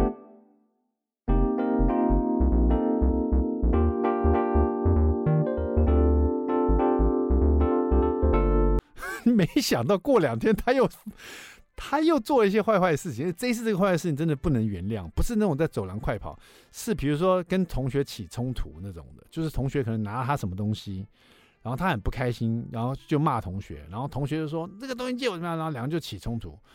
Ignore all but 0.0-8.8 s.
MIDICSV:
0, 0, Header, 1, 3, 480
1, 0, Start_track
1, 0, Tempo, 612245
1, 1005, Time_signature, 4, 2, 24, 8
1, 6891, End_track
2, 0, Start_track
2, 0, Title_t, "Tine electric piano"
2, 0, Program_c, 0, 4
2, 0, Control_c, 0, 64, 127
2, 56, Control_c, 0, 64, 0
2, 1003, Note_on_c, 0, 58, 86
2, 1006, Note_on_c, 0, 60, 79
2, 1012, Note_on_c, 0, 63, 75
2, 1013, Note_on_c, 0, 67, 95
2, 1133, Control_c, 0, 64, 127
2, 1199, Note_off_c, 0, 58, 0
2, 1201, Note_off_c, 0, 60, 0
2, 1203, Note_off_c, 0, 63, 0
2, 1204, Note_off_c, 0, 67, 0
2, 1239, Note_on_c, 0, 58, 84
2, 1241, Note_on_c, 0, 60, 79
2, 1247, Note_on_c, 0, 63, 72
2, 1249, Note_on_c, 0, 70, 92
2, 1437, Note_off_c, 0, 58, 0
2, 1438, Note_off_c, 0, 60, 0
2, 1441, Note_off_c, 0, 63, 0
2, 1442, Note_off_c, 0, 70, 0
2, 1477, Note_on_c, 0, 58, 90
2, 1482, Note_on_c, 0, 60, 79
2, 1484, Note_on_c, 0, 63, 82
2, 1488, Note_on_c, 0, 65, 99
2, 1932, Note_off_c, 0, 58, 0
2, 1935, Note_off_c, 0, 60, 0
2, 1936, Note_off_c, 0, 63, 0
2, 1938, Note_off_c, 0, 65, 0
2, 2116, Note_on_c, 0, 58, 85
2, 2121, Note_on_c, 0, 60, 76
2, 2122, Note_on_c, 0, 63, 75
2, 2125, Note_on_c, 0, 69, 87
2, 2702, Note_off_c, 0, 58, 0
2, 2704, Note_off_c, 0, 60, 0
2, 2704, Note_off_c, 0, 63, 0
2, 2706, Note_off_c, 0, 69, 0
2, 2924, Note_on_c, 0, 58, 86
2, 2925, Note_on_c, 0, 62, 73
2, 2927, Note_on_c, 0, 65, 81
2, 2931, Note_on_c, 0, 67, 98
2, 2934, Control_c, 0, 64, 0
2, 3060, Control_c, 0, 64, 127
2, 3119, Note_off_c, 0, 58, 0
2, 3120, Note_off_c, 0, 62, 0
2, 3121, Note_off_c, 0, 65, 0
2, 3123, Note_off_c, 0, 67, 0
2, 3164, Note_on_c, 0, 58, 90
2, 3167, Note_on_c, 0, 62, 81
2, 3172, Note_on_c, 0, 65, 81
2, 3173, Note_on_c, 0, 67, 100
2, 3360, Note_off_c, 0, 58, 0
2, 3361, Note_off_c, 0, 62, 0
2, 3363, Note_off_c, 0, 65, 0
2, 3364, Note_off_c, 0, 67, 0
2, 3400, Note_on_c, 0, 58, 87
2, 3404, Note_on_c, 0, 62, 81
2, 3407, Note_on_c, 0, 65, 81
2, 3411, Note_on_c, 0, 67, 100
2, 3854, Note_off_c, 0, 58, 0
2, 3856, Note_off_c, 0, 62, 0
2, 3857, Note_off_c, 0, 65, 0
2, 3859, Note_off_c, 0, 67, 0
2, 4129, Note_on_c, 0, 74, 62
2, 4275, Note_off_c, 0, 74, 0
2, 4285, Note_on_c, 0, 72, 76
2, 4363, Note_off_c, 0, 72, 0
2, 4370, Note_on_c, 0, 70, 72
2, 4516, Note_off_c, 0, 70, 0
2, 4526, Note_on_c, 0, 67, 60
2, 4599, Note_on_c, 0, 60, 94
2, 4604, Note_on_c, 0, 62, 92
2, 4605, Note_on_c, 0, 65, 82
2, 4609, Note_on_c, 0, 69, 100
2, 4614, Control_c, 0, 64, 0
2, 4752, Note_off_c, 0, 67, 0
2, 4756, Control_c, 0, 64, 127
2, 5015, Note_off_c, 0, 60, 0
2, 5017, Note_off_c, 0, 62, 0
2, 5018, Note_off_c, 0, 65, 0
2, 5020, Note_off_c, 0, 69, 0
2, 5083, Note_on_c, 0, 60, 82
2, 5084, Note_on_c, 0, 62, 74
2, 5088, Note_on_c, 0, 65, 78
2, 5091, Note_on_c, 0, 69, 92
2, 5279, Note_off_c, 0, 60, 0
2, 5279, Note_off_c, 0, 62, 0
2, 5281, Note_off_c, 0, 65, 0
2, 5283, Note_off_c, 0, 69, 0
2, 5321, Note_on_c, 0, 60, 87
2, 5325, Note_on_c, 0, 62, 82
2, 5328, Note_on_c, 0, 65, 83
2, 5330, Note_on_c, 0, 67, 97
2, 5774, Note_off_c, 0, 60, 0
2, 5776, Note_off_c, 0, 62, 0
2, 5778, Note_off_c, 0, 65, 0
2, 5779, Note_off_c, 0, 67, 0
2, 5958, Note_on_c, 0, 60, 85
2, 5961, Note_on_c, 0, 62, 78
2, 5964, Note_on_c, 0, 65, 71
2, 5968, Note_on_c, 0, 69, 92
2, 6040, Note_off_c, 0, 65, 0
2, 6049, Note_off_c, 0, 69, 0
2, 6049, Note_on_c, 0, 65, 67
2, 6195, Note_off_c, 0, 65, 0
2, 6207, Note_on_c, 0, 67, 74
2, 6284, Note_off_c, 0, 67, 0
2, 6291, Note_on_c, 0, 69, 76
2, 6436, Note_off_c, 0, 69, 0
2, 6447, Note_on_c, 0, 72, 64
2, 6521, Note_off_c, 0, 62, 0
2, 6524, Note_off_c, 0, 60, 0
2, 6529, Note_on_c, 0, 58, 92
2, 6531, Note_on_c, 0, 62, 84
2, 6535, Control_c, 0, 64, 0
2, 6536, Note_on_c, 0, 65, 82
2, 6536, Note_on_c, 0, 69, 109
2, 6672, Note_off_c, 0, 72, 0
2, 6687, Control_c, 0, 64, 127
2, 6891, Note_off_c, 0, 58, 0
2, 6891, Note_off_c, 0, 62, 0
2, 6891, Note_off_c, 0, 65, 0
2, 6891, Note_off_c, 0, 69, 0
2, 6891, End_track
3, 0, Start_track
3, 0, Title_t, "Analog synth bass"
3, 0, Program_c, 1, 38
3, 1008, Note_on_c, 1, 29, 96
3, 1126, Note_off_c, 1, 29, 0
3, 1405, Note_on_c, 1, 29, 93
3, 1468, Note_off_c, 1, 29, 0
3, 1645, Note_on_c, 1, 31, 99
3, 1708, Note_off_c, 1, 31, 0
3, 1883, Note_on_c, 1, 36, 102
3, 1947, Note_off_c, 1, 36, 0
3, 1971, Note_on_c, 1, 34, 108
3, 2153, Note_off_c, 1, 34, 0
3, 2363, Note_on_c, 1, 36, 98
3, 2427, Note_off_c, 1, 36, 0
3, 2449, Note_on_c, 1, 36, 50
3, 2511, Note_off_c, 1, 36, 0
3, 2602, Note_on_c, 1, 36, 97
3, 2666, Note_off_c, 1, 36, 0
3, 2843, Note_on_c, 1, 34, 90
3, 2907, Note_off_c, 1, 34, 0
3, 2929, Note_on_c, 1, 39, 110
3, 3047, Note_off_c, 1, 39, 0
3, 3326, Note_on_c, 1, 39, 91
3, 3389, Note_off_c, 1, 39, 0
3, 3565, Note_on_c, 1, 38, 92
3, 3628, Note_off_c, 1, 38, 0
3, 3804, Note_on_c, 1, 41, 95
3, 3868, Note_off_c, 1, 41, 0
3, 3887, Note_on_c, 1, 39, 109
3, 4006, Note_off_c, 1, 39, 0
3, 4126, Note_on_c, 1, 51, 100
3, 4245, Note_off_c, 1, 51, 0
3, 4370, Note_on_c, 1, 39, 45
3, 4431, Note_off_c, 1, 39, 0
3, 4521, Note_on_c, 1, 39, 92
3, 4585, Note_off_c, 1, 39, 0
3, 4605, Note_on_c, 1, 38, 95
3, 4909, Note_off_c, 1, 38, 0
3, 5242, Note_on_c, 1, 33, 85
3, 5306, Note_off_c, 1, 33, 0
3, 5481, Note_on_c, 1, 33, 99
3, 5546, Note_off_c, 1, 33, 0
3, 5723, Note_on_c, 1, 36, 106
3, 5787, Note_off_c, 1, 36, 0
3, 5809, Note_on_c, 1, 38, 98
3, 5992, Note_off_c, 1, 38, 0
3, 6204, Note_on_c, 1, 36, 105
3, 6267, Note_off_c, 1, 36, 0
3, 6288, Note_on_c, 1, 38, 50
3, 6350, Note_off_c, 1, 38, 0
3, 6449, Note_on_c, 1, 38, 89
3, 6511, Note_off_c, 1, 38, 0
3, 6527, Note_on_c, 1, 31, 106
3, 6891, Note_off_c, 1, 31, 0
3, 6891, End_track
0, 0, End_of_file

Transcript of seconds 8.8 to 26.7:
没想到过两天他又他又做了一些坏坏的事情。这一次这个坏的事情真的不能原谅，不是那种在走廊快跑，是比如说跟同学起冲突那种的，就是同学可能拿了他什么东西，然后他很不开心，然后就骂同学，然后同学就说这个东西借我怎么样，然后两个人就起冲突，